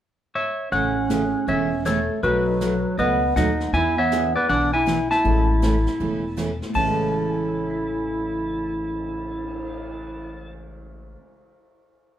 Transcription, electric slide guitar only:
0.35 0.70 C#5 medium
0.35 0.72 E5 medium
0.72 1.44 C#5 medium
0.72 1.50 F#5 medium
1.48 1.83 C#5 medium
1.48 1.83 E5 medium
1.86 2.21 A4 medium
1.86 2.21 C#5 medium
2.23 2.95 F#4 medium
2.23 2.98 B4 medium
2.99 3.34 B4 medium
2.99 3.36 D#5 medium
3.36 3.72 D#5 medium
3.36 3.74 F#5 medium
3.74 3.97 E5 medium
3.74 3.99 G#5 loud
3.98 4.34 C#5 medium
3.98 4.33 E5 medium
4.36 4.49 B4 medium
4.36 4.49 D5 medium
4.49 4.72 D5 medium
4.49 4.72 F#5 loud
4.73 5.09 E5 medium
4.73 5.09 G#5 medium
5.11 6.58 E5 medium
5.11 6.58 A5 medium
6.75 10.53 A5 medium

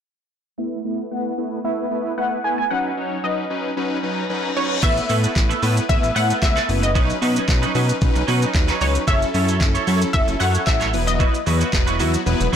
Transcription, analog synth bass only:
4.83 5.00 A1 loud
5.10 5.27 A2 medium
5.36 5.53 A1 loud
5.63 5.80 A2 loud
5.90 5.99 A1 loud
6.03 6.11 A1 medium
6.16 6.33 A2 loud
6.42 6.60 C#2 loud
6.69 6.97 F#1 medium
6.96 7.13 B1 loud
7.22 7.39 B2 medium
7.48 7.66 B1 loud
7.75 7.92 B2 loud
8.02 8.11 B1 loud
8.16 8.24 B1 loud
8.28 8.45 B2 loud
8.55 8.72 D#2 medium
8.81 8.98 C#2 medium
9.08 9.25 F#1 loud
9.34 9.62 F#2 loud
9.61 9.78 F#1 loud
9.87 10.05 F#2 medium
10.14 10.23 F#1 loud
10.28 10.36 F#1 loud
10.41 10.58 F#2 medium
10.67 10.95 A1 loud
10.94 11.28 E1 medium
11.47 11.64 E2 loud
11.73 12.01 E1 loud
12.00 12.17 E2 loud
12.26 12.35 E1 loud
12.40 12.48 E1 loud

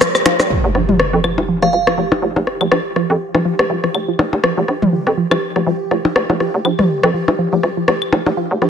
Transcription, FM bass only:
0.64 0.71 F1 medium
0.75 0.83 A#1 medium
1.13 1.20 F2 medium
1.38 1.44 D#1 medium
1.62 1.69 F1 medium
1.73 1.82 D#1 medium
1.98 2.14 F1 medium
2.22 2.31 F1 medium
2.36 2.43 F1 medium
2.61 2.67 F1 medium
2.71 2.80 A#1 medium
3.10 3.16 F2 loud
3.35 3.41 D#1 medium
3.59 3.66 F1 medium
3.70 3.78 D#1 medium
3.94 4.11 F1 medium
4.19 4.27 F1 loud
4.33 4.39 F1 loud
4.58 4.64 F1 loud
4.68 4.77 A#1 medium
5.07 5.13 F2 medium
5.31 5.38 D#1 medium
5.56 5.62 F1 medium
5.67 5.75 D#1 medium
5.91 6.07 F1 medium
6.16 6.24 F1 medium
6.30 6.36 F1 medium
6.54 6.61 F1 medium
6.65 6.73 A#1 medium
7.04 7.10 F2 loud
7.28 7.35 D#1 medium
7.53 7.59 F1 medium
7.63 7.72 D#1 medium
7.88 8.04 F1 medium
8.13 8.21 F1 medium
8.26 8.33 F1 loud
8.51 8.57 F1 loud
8.62 8.69 A#1 medium

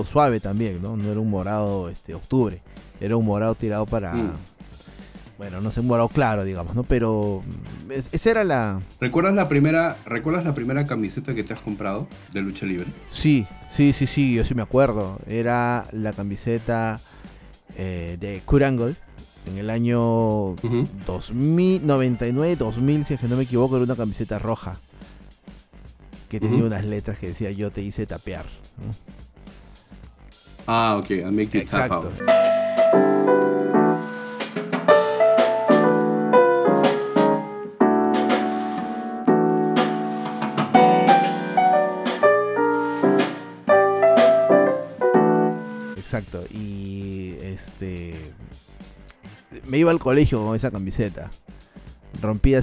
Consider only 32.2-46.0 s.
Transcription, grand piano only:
32.20 32.41 B4 medium
32.28 32.77 E5 loud
32.78 32.94 E5 medium
32.92 33.68 D3 medium
32.92 33.68 G3 medium
32.92 33.68 C4 medium
32.92 33.68 E4 medium
32.92 33.24 A4 medium
33.27 33.73 F#4 medium
33.27 34.36 B4 medium
33.74 33.88 E3 medium
33.74 33.88 A3 medium
33.74 33.89 D4 medium
33.74 33.88 F#4 medium
34.88 35.67 A4 medium
34.88 34.96 D5 loud
35.20 35.66 E5 medium
35.68 36.31 E3 medium
35.68 36.31 A3 medium
35.68 36.31 D4 medium
35.68 36.31 F#4 medium
35.68 35.84 D5 medium
35.84 36.30 B4 medium
36.33 36.64 B4 loud
36.37 36.65 F4 medium
36.65 36.81 D#3 medium
36.65 36.81 G#3 medium
36.65 36.81 C#4 medium
36.65 36.81 F4 medium
36.65 37.60 G#4 medium
37.15 37.30 D#3 medium
37.15 37.30 G#3 medium
37.15 37.30 C#4 medium
37.15 37.30 D#4 medium
37.80 39.18 A3 medium
37.80 39.18 D4 medium
37.80 39.18 E4 medium
37.80 39.18 F#4 medium
39.27 40.65 E3 medium
39.27 40.65 A3 medium
39.27 40.65 D4 medium
39.27 40.65 F#4 medium
40.74 42.11 E3 medium
40.74 42.12 F#3 medium
40.74 42.11 A3 medium
40.74 42.11 D4 medium
40.74 41.53 B4 medium
40.74 41.05 F#5 loud
41.09 41.53 G5 loud
41.57 41.73 F#5 medium
41.73 42.21 D5 medium
42.23 43.00 G#4 medium
42.23 42.53 D5 loud
42.56 43.49 D4 medium
42.56 43.49 A#4 medium
43.02 43.17 D3 medium
43.02 43.17 G3 medium
43.02 43.17 C4 medium
43.02 43.17 E4 medium
43.69 44.47 G4 medium
43.69 43.99 D5 loud
44.02 44.16 E5 loud
44.18 44.51 E5 loud
44.49 44.63 D3 medium
44.49 44.63 G3 medium
44.49 44.64 C4 medium
44.49 44.64 E4 medium
44.49 44.65 D5 medium
44.66 44.74 C5 medium
45.01 45.13 F#4 medium
45.01 45.96 B4 medium
45.14 45.44 E3 medium
45.14 45.44 A3 medium
45.14 45.44 D4 medium
45.14 45.44 F#4 medium

